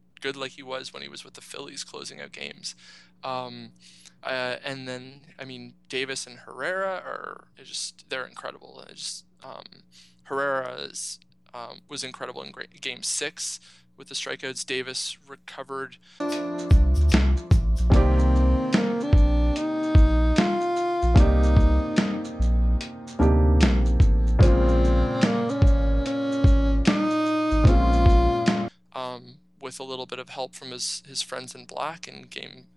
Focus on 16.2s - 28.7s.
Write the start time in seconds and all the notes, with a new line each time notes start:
Already playing: F3 A3 C4 D4 E4 E5 C6 D6
16.29 closed hi-hat, shaker
16.32 shaker
16.58 shaker
16.70 C2, kick, shaker
16.73 shaker
16.95 D2, shaker
17.00 shaker
17.09 closed hi-hat, shaker
17.12 C2, snare, shaker
17.37 shaker
17.51 A1, kick, shaker
17.76 A#1, shaker
17.90 C2 C3 A#3 D5, kick, closed hi-hat, shaker
17.95 D#3 C4 G4
18.19 shaker
18.36 shaker
18.73 snare, closed hi-hat, shaker
18.77 A#3
19.00 D4, shaker
19.13 A#1, kick
19.17 shaker
19.56 D#4, closed hi-hat, shaker
19.83 shaker
19.95 A#1, kick, shaker
20.36 F4, snare, closed hi-hat, shaker
20.61 shaker
20.76 shaker
21.02 A#1, shaker
21.14 C2 C3 A#3 D5, kick, closed hi-hat, shaker
21.18 D#4 G4
21.43 shaker
21.57 kick, shaker
21.96 snare, closed hi-hat, shaker
22.24 shaker
22.39 A#1, shaker
22.81 closed hi-hat, shaker
23.07 shaker
23.19 D2 C3 A#3 D4 D#4 G4, shaker
23.61 A#1, snare, closed hi-hat, shaker
23.86 shaker
24.00 A1, kick, shaker
24.27 shaker
24.39 A#1 A#2 G#3 C5, kick, closed hi-hat, shaker
24.43 C#3 C4 F4
24.68 shaker
24.85 shaker
25.21 A#3, snare, closed hi-hat, shaker
25.49 C#4, shaker
25.62 G#1, kick
25.67 shaker
26.06 C#4, closed hi-hat, shaker
26.32 shaker
26.44 G#1, kick, shaker
26.85 D#4, snare, closed hi-hat, shaker
27.10 shaker
27.26 shaker
27.51 G#1, shaker
27.64 A#1 A#2 G#3 C4, kick, closed hi-hat, shaker
27.68 C#4 F4
27.93 shaker
28.06 kick, shaker
28.46 snare, closed hi-hat, shaker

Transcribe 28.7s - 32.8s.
um, with a little bit of help from his, his friends in black in game